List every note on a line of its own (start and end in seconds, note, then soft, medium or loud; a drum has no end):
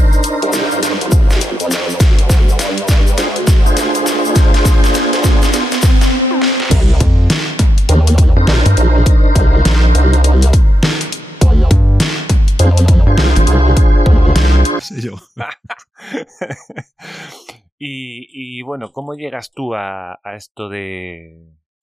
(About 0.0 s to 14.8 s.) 0.00 0.80 D4 medium
0.00 0.80 D#4 medium
0.00 0.80 A#4 medium
0.00 0.80 C5 loud
0.00 riser medium
0.13 shaker soft
0.23 closed hi-hat medium
0.23 shaker medium
0.42 0.69 C2 medium
0.42 closed hi-hat medium
0.53 snare medium
0.53 shaker medium
0.71 0.99 G2 medium
0.71 shaker soft
0.82 0.93 D4 medium
0.82 0.93 D#4 medium
0.82 0.93 A#4 medium
0.82 0.93 C5 loud
0.82 snare medium
0.82 closed hi-hat medium
0.82 shaker medium
1.01 1.57 C2 loud
1.01 closed hi-hat medium
1.11 kick loud
1.11 shaker loud
1.30 snare medium
1.30 shaker soft
1.41 closed hi-hat medium
1.41 shaker medium
1.60 1.99 F2 loud
1.60 closed hi-hat medium
1.60 shaker soft
1.71 snare medium
1.71 shaker loud
1.90 shaker soft
2.00 2.57 D2 medium
2.00 kick loud
2.00 snare medium
2.00 closed hi-hat medium
2.00 shaker medium
2.19 closed hi-hat medium
2.30 kick loud
2.30 snare medium
2.30 shaker loud
2.49 shaker soft
2.59 3.17 G2 loud
2.59 snare medium
2.59 closed hi-hat medium
2.59 shaker medium
2.78 closed hi-hat medium
2.88 kick medium
2.88 snare medium
2.88 shaker medium
3.07 shaker soft
3.18 3.75 D2 medium
3.18 3.28 D4 medium
3.18 3.28 F4 medium
3.18 3.28 G#4 medium
3.18 3.28 C5 loud
3.18 snare medium
3.18 closed hi-hat medium
3.18 shaker medium
3.36 closed hi-hat medium
3.47 kick loud
3.47 snare medium
3.47 shaker medium
3.66 5.51 D4 loud
3.66 5.51 F4 medium
3.66 5.51 G#4 medium
3.66 5.51 C5 loud
3.66 shaker soft
3.77 4.22 D2 loud
3.77 snare medium
3.77 closed hi-hat medium
3.77 shaker medium
3.95 closed hi-hat medium
3.95 shaker soft
4.06 snare medium
4.06 shaker medium
4.25 4.52 F2 loud
4.25 shaker soft
4.35 kick loud
4.35 snare medium
4.35 closed hi-hat medium
4.35 shaker medium
4.54 snare medium
4.54 closed hi-hat medium
4.65 kick loud
4.65 snare medium
4.65 shaker loud
4.84 snare medium
4.84 closed hi-hat soft
4.84 shaker soft
4.94 snare loud
4.94 closed hi-hat medium
4.94 shaker medium
5.13 5.40 D2 medium
5.13 snare medium
5.13 closed hi-hat medium
5.24 kick medium
5.24 snare loud
5.24 shaker loud
5.42 snare medium
5.42 closed hi-hat soft
5.42 shaker soft
5.53 5.63 D4 medium
5.53 5.63 F4 medium
5.53 5.63 G#4 medium
5.53 5.63 C5 loud
5.53 snare loud
5.53 closed hi-hat medium
5.53 swell medium
5.53 shaker medium
5.71 snare loud
5.71 closed hi-hat medium
5.71 shaker soft
5.82 kick loud
5.82 snare loud
5.82 shaker loud
6.01 snare medium
6.01 closed hi-hat soft
6.01 shaker soft
6.31 high tom medium
6.42 snare medium
6.60 snare medium
6.71 6.99 C2 loud
6.71 kick loud
6.71 closed hi-hat medium
6.71 crash loud
7.00 7.28 F2 loud
7.00 kick loud
7.00 closed hi-hat medium
7.30 snare loud
7.30 closed hi-hat medium
7.59 kick medium
7.59 snare soft
7.59 closed hi-hat medium
7.78 closed hi-hat soft
7.89 8.34 D#2 loud
7.89 7.99 D4 medium
7.89 7.99 D#4 medium
7.89 7.99 A#4 medium
7.89 7.99 C5 loud
7.89 closed hi-hat medium
8.07 closed hi-hat medium
8.18 kick loud
8.18 closed hi-hat medium
8.36 8.46 F2 loud
8.36 10.22 D4 loud
8.36 10.22 D#4 medium
8.36 10.22 A#4 medium
8.36 10.22 C5 loud
8.47 8.63 A#1 loud
8.47 snare loud
8.66 8.75 G2 medium
8.66 snare soft
8.66 closed hi-hat medium
8.77 9.05 A#1 medium
8.77 closed hi-hat medium
9.06 kick loud
9.06 closed hi-hat medium
9.35 9.63 C2 medium
9.35 kick loud
9.35 closed hi-hat medium
9.65 9.93 A#1 loud
9.65 snare loud
9.65 closed hi-hat medium
9.95 10.52 C2 medium
9.95 closed hi-hat medium
10.13 closed hi-hat soft
10.24 10.34 D4 medium
10.24 10.34 D#4 medium
10.24 10.34 A#4 medium
10.24 10.34 C5 loud
10.24 closed hi-hat medium
10.42 closed hi-hat medium
10.53 kick loud
10.53 closed hi-hat medium
10.83 snare loud
11.01 closed hi-hat medium
11.12 closed hi-hat medium
11.41 11.69 D2 loud
11.41 kick loud
11.41 closed hi-hat medium
11.71 11.99 G2 loud
11.71 kick loud
11.71 closed hi-hat medium
12.00 snare loud
12.00 closed hi-hat medium
12.29 kick medium
12.29 snare soft
12.29 closed hi-hat medium
12.48 closed hi-hat soft
12.59 13.04 F2 loud
12.59 12.69 D4 medium
12.59 12.69 F4 medium
12.59 12.69 G#4 medium
12.59 12.69 C5 loud
12.59 closed hi-hat medium
12.77 closed hi-hat medium
12.88 kick loud
12.88 closed hi-hat medium
13.06 13.16 G2 loud
13.06 14.79 D4 medium
13.06 14.79 F4 medium
13.06 14.79 G#4 medium
13.06 14.79 C5 loud
13.18 13.34 C2 loud
13.18 snare loud
13.36 13.46 G#1 medium
13.36 snare soft
13.36 closed hi-hat medium
13.47 13.75 C2 medium
13.47 closed hi-hat medium
13.77 kick loud
13.77 closed hi-hat medium
14.06 14.34 D2 medium
14.06 kick loud
14.35 14.63 C2 loud
14.35 snare loud
14.35 closed hi-hat medium
14.65 closed hi-hat medium